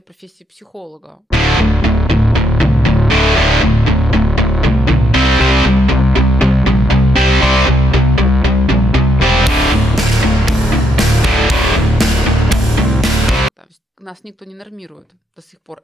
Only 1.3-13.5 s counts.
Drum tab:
HH |----------------|----------------|----------------|----------------|
SD |----------------|----------------|----------------|----------------|
BD |----------------|----------------|----------------|----------------|

HH |o---o---o---o---|o---o---o---o---|
SD |----oo------o---|----o-------o---|
BD |o-------o-----o-|o-------o-----o-|